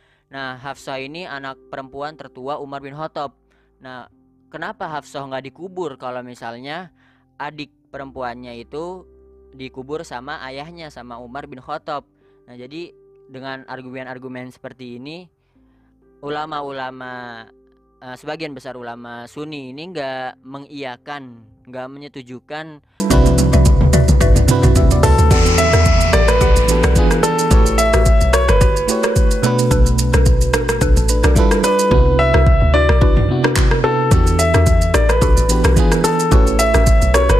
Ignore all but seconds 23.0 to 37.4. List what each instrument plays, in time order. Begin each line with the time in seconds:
Already playing: fm electric piano G3 D4 E4 F4 A4 B4
23.10 log drum bass C2, fm electric piano C3 C4 D4 E4 F#4 B4, synth pluck F#4 B4 D5 E5, kick, high tom, shaker
23.26 high tom, shaker
23.38 high tom, shaker
23.53 log drum bass C2, synth pluck F#4 B4 D5 E5, high tom, shaker
23.65 kick, mid tom, shaker
23.81 log drum bass D2, mid tom
23.93 synth pluck F#4 B4 D5 E5, mid tom, shaker
24.08 log drum bass B1, mid tom, shaker
24.20 log drum bass B1, synth pluck F#4 B4 D5 E5, kick, mid tom, shaker
24.36 log drum bass C2, mid tom, shaker
24.47 fm electric piano C3 C4 D4 E4 F#4 B4, mid tom, shaker
24.63 log drum bass B1, synth pluck F#4 B4 D5 E5, mid tom, shaker
24.76 log drum bass B1, fm electric piano G4 E5, kick, floor tom, shaker
24.91 fm electric piano F#4 D5, floor tom, shaker
25.03 log drum bass C2, fm electric piano E4 C5, synth pluck F#4 B4 D5 E5, grand piano A4, floor tom, open hi-hat, shaker
25.18 log drum bass D2, fm electric piano D4 B4, floor tom, shaker
25.30 log drum bass E2, fm electric piano E3 B3 D4 F#4 G4 A4, synth pluck G4 A4 D5 F#5, kick, downlifter, shaker
25.46 shaker
25.58 grand piano E5, shaker
25.73 log drum bass E2, synth pluck G4 A4 D5 F#5, cross-stick, shaker
25.85 kick, shaker
26.01 shaker
26.13 log drum bass A1, synth pluck G4 A4 D5 F#5, grand piano D5, cross-stick, shaker
26.28 grand piano B4, cross-stick, shaker
26.41 log drum bass B1, synth pluck G4 A4 D5 F#5, kick, shaker
26.56 log drum bass A1, shaker
26.67 fm electric piano E3 B3 D4 F#4 G4 A4, shaker
26.83 log drum bass B1, synth pluck G4 A4 D5 F#5, cross-stick, shaker
26.95 fm electric piano E3 B3 D4 F4 G#4, kick, shaker
27.11 cross-stick, shaker
27.22 fm electric piano E3 B3 D4 F4 G#4, synth pluck F4 G#4 D5, grand piano A4, shaker
27.39 shaker
27.50 log drum bass A1, fm electric piano A3 E4 F#4 G4 B4 C#5, synth pluck F#4 G4 B4 C#5, kick, shaker
27.66 shaker
27.78 grand piano E5, shaker
27.93 log drum bass A1, synth pluck F#4 G4 B4 C#5, cross-stick, shaker
28.06 kick, shaker
28.21 log drum bass B1, shaker
28.33 synth pluck F#4 G4 B4 C#5, grand piano C#5, cross-stick, shaker
28.48 log drum bass G1, grand piano B4, cross-stick, shaker
28.61 synth pluck F#4 G4 B4 C#5, kick, shaker
28.77 shaker
28.87 fm electric piano A3 E4 F#4 G4 B4 C#5, shaker
29.03 synth pluck F#4 G4 B4 C#5, cross-stick, shaker
29.16 kick, shaker
29.31 shaker
29.42 fm electric piano B2 A3 D4 F#4 B4, synth pluck D4 A4 B4, shaker
29.59 shaker
29.71 log drum bass B1, synth pluck D4 A4 B4, kick, shaker
29.86 shaker
29.99 shaker
30.13 log drum bass B1, synth pluck D4 A4 B4, cross-stick, shaker
30.26 kick, shaker
30.41 shaker
30.53 log drum bass A1, synth pluck D4 A4 B4, cross-stick, shaker
30.69 cross-stick, shaker
30.81 log drum bass B1, synth pluck D4 A4 B4, kick, shaker
30.96 log drum bass A1, fm electric piano A4, shaker
31.09 fm electric piano D4 B4, shaker
31.24 log drum bass B1, synth pluck D4 A4 B4, fm electric piano F#4 D5, cross-stick, shaker
31.35 fm electric piano G3 D4 E4 F4 A4 B4, kick, shaker
31.51 cross-stick, shaker
31.63 fm electric piano G3 D4 E4 F4 A4 D5, synth pluck E4 F4 A4 B4, grand piano B4, shaker
31.79 shaker
31.90 log drum bass C2, fm electric piano C3 B3 D4 E4 F#4, synth pluck D4 E4 F#4 B4, kick
32.19 grand piano E5
32.34 log drum bass C2, synth pluck D4 E4 F#4 B4, cross-stick
32.46 kick
32.62 log drum bass D2
32.74 synth pluck D4 E4 F#4 B4, grand piano D5
32.89 log drum bass B1, cross-stick
33.01 synth pluck D4 E4 F#4 B4, kick
33.17 mid tom
33.28 fm electric piano C3 B3 D4 E4 F#4
33.44 synth pluck D4 E4 F#4 B4, cross-stick
33.56 kick, clap
33.71 cross-stick
33.83 fm electric piano C3 B3 D4 E4 F#4, synth pluck D4 E4 F#4 B4, grand piano A4
34.11 log drum bass E2, fm electric piano E3 B3 D4 F#4 G4 A4, synth pluck D4 F#4 G4 A4, kick, shaker
34.27 shaker
34.39 grand piano E5, shaker
34.54 log drum bass E2, synth pluck D4 F#4 G4 A4, cross-stick, shaker
34.66 kick, shaker
34.81 shaker
34.94 log drum bass A1, synth pluck D4 F#4 G4 A4, grand piano D5, cross-stick, shaker
35.09 grand piano B4, cross-stick, shaker
35.21 log drum bass B1, synth pluck D4 F#4 G4 A4, kick, shaker
35.37 log drum bass A1, shaker
35.48 fm electric piano E3 B3 D4 F#4 G4 B4, shaker
35.64 log drum bass B1, synth pluck D4 F#4 G4 A4, cross-stick, shaker
35.76 fm electric piano E3 B3 D4 F4 G#4, kick, shaker
35.92 cross-stick, shaker
36.03 fm electric piano E3 B3 D4 F4 G#4, synth pluck D4 F4 G#4, grand piano A4, shaker
36.19 shaker
36.31 log drum bass A1, fm electric piano A3 E4 F#4 G4 B4 C#5, synth pluck C#4 F#4 G4 B4, kick, shaker
36.47 shaker
36.59 grand piano E5, shaker
36.74 log drum bass A1, synth pluck C#4 F#4 G4 B4, cross-stick, shaker
36.87 kick, shaker
37.02 log drum bass B1, shaker
37.14 synth pluck C#4 F#4 G4 B4, grand piano C#5, cross-stick, shaker
37.29 log drum bass G1, grand piano B4, cross-stick, shaker